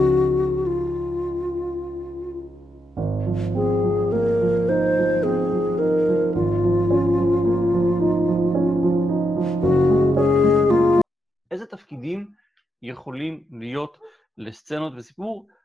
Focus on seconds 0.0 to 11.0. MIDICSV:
0, 0, Header, 1, 3, 480
1, 0, Start_track
1, 0, Tempo, 1156069
1, 1232, Time_signature, 3, 2, 24, 8
1, 1232, Tempo, 1132075
1, 2192, Tempo, 1102941
1, 3632, Tempo, 1075269
1, 4737, End_track
2, 0, Start_track
2, 0, Title_t, "Alto flute"
2, 0, Program_c, 0, 73
2, 0, Note_on_c, 0, 66, 57
2, 276, Note_on_c, 0, 65, 43
2, 282, Note_off_c, 0, 66, 0
2, 992, Note_off_c, 0, 65, 0
2, 1483, Note_on_c, 0, 68, 48
2, 1722, Note_on_c, 0, 70, 50
2, 1728, Note_off_c, 0, 68, 0
2, 1962, Note_on_c, 0, 72, 53
2, 1968, Note_off_c, 0, 70, 0
2, 2192, Note_on_c, 0, 68, 48
2, 2199, Note_off_c, 0, 72, 0
2, 2433, Note_on_c, 0, 70, 56
2, 2440, Note_off_c, 0, 68, 0
2, 2673, Note_off_c, 0, 70, 0
2, 2676, Note_on_c, 0, 65, 54
2, 3858, Note_off_c, 0, 65, 0
2, 4113, Note_on_c, 0, 66, 67
2, 4334, Note_off_c, 0, 66, 0
2, 4353, Note_on_c, 0, 68, 78
2, 4598, Note_on_c, 0, 65, 80
2, 4604, Note_off_c, 0, 68, 0
2, 4737, Note_off_c, 0, 65, 0
2, 4737, End_track
3, 0, Start_track
3, 0, Title_t, "Grand piano"
3, 0, Program_c, 1, 0
3, 0, Control_c, 1, 64, 127
3, 0, Note_on_c, 1, 37, 35
3, 0, Note_on_c, 1, 53, 27
3, 0, Note_on_c, 1, 56, 30
3, 0, Note_on_c, 1, 61, 26
3, 0, Note_on_c, 1, 63, 28
3, 1208, Note_off_c, 1, 37, 0
3, 1210, Note_off_c, 1, 53, 0
3, 1213, Note_off_c, 1, 56, 0
3, 1215, Note_off_c, 1, 61, 0
3, 1217, Note_off_c, 1, 63, 0
3, 1232, Note_on_c, 1, 32, 40
3, 1239, Control_c, 1, 64, 0
3, 1322, Control_c, 1, 64, 127
3, 1357, Note_on_c, 1, 53, 28
3, 1479, Note_on_c, 1, 60, 28
3, 1550, Note_off_c, 1, 53, 0
3, 1601, Note_on_c, 1, 53, 30
3, 1671, Note_off_c, 1, 60, 0
3, 1722, Note_on_c, 1, 58, 30
3, 1792, Note_off_c, 1, 53, 0
3, 1844, Note_on_c, 1, 53, 30
3, 1912, Note_off_c, 1, 58, 0
3, 1964, Note_on_c, 1, 63, 34
3, 2031, Note_off_c, 1, 53, 0
3, 2084, Note_on_c, 1, 53, 30
3, 2149, Note_off_c, 1, 63, 0
3, 2201, Note_on_c, 1, 60, 32
3, 2269, Note_off_c, 1, 53, 0
3, 2322, Note_on_c, 1, 53, 26
3, 2389, Note_off_c, 1, 60, 0
3, 2438, Note_on_c, 1, 63, 30
3, 2509, Note_off_c, 1, 53, 0
3, 2562, Note_on_c, 1, 53, 34
3, 2627, Note_off_c, 1, 63, 0
3, 2655, Note_off_c, 1, 32, 0
3, 2678, Note_off_c, 1, 53, 0
3, 2679, Control_c, 1, 64, 0
3, 2681, Note_on_c, 1, 32, 39
3, 2741, Control_c, 1, 64, 127
3, 2803, Note_on_c, 1, 53, 30
3, 2920, Note_on_c, 1, 61, 34
3, 2992, Note_off_c, 1, 53, 0
3, 3041, Note_on_c, 1, 53, 33
3, 3111, Note_off_c, 1, 61, 0
3, 3158, Note_on_c, 1, 58, 37
3, 3231, Note_off_c, 1, 53, 0
3, 3281, Note_on_c, 1, 53, 34
3, 3349, Note_off_c, 1, 58, 0
3, 3398, Note_on_c, 1, 63, 38
3, 3469, Note_off_c, 1, 53, 0
3, 3516, Note_on_c, 1, 53, 35
3, 3587, Note_off_c, 1, 63, 0
3, 3634, Note_on_c, 1, 61, 38
3, 3706, Note_off_c, 1, 53, 0
3, 3761, Note_on_c, 1, 53, 36
3, 3827, Note_off_c, 1, 61, 0
3, 3878, Note_on_c, 1, 63, 40
3, 3950, Note_off_c, 1, 53, 0
3, 4000, Note_on_c, 1, 53, 42
3, 4067, Note_off_c, 1, 63, 0
3, 4099, Note_off_c, 1, 32, 0
3, 4116, Note_off_c, 1, 53, 0
3, 4116, Note_on_c, 1, 30, 50
3, 4121, Control_c, 1, 64, 0
3, 4189, Control_c, 1, 64, 127
3, 4237, Note_on_c, 1, 56, 41
3, 4358, Note_on_c, 1, 61, 45
3, 4425, Note_off_c, 1, 56, 0
3, 4478, Note_on_c, 1, 56, 43
3, 4547, Note_off_c, 1, 61, 0
3, 4599, Note_on_c, 1, 58, 46
3, 4668, Note_off_c, 1, 56, 0
3, 4719, Note_on_c, 1, 56, 39
3, 4737, Note_off_c, 1, 30, 0
3, 4737, Note_off_c, 1, 56, 0
3, 4737, Note_off_c, 1, 58, 0
3, 4737, End_track
0, 0, End_of_file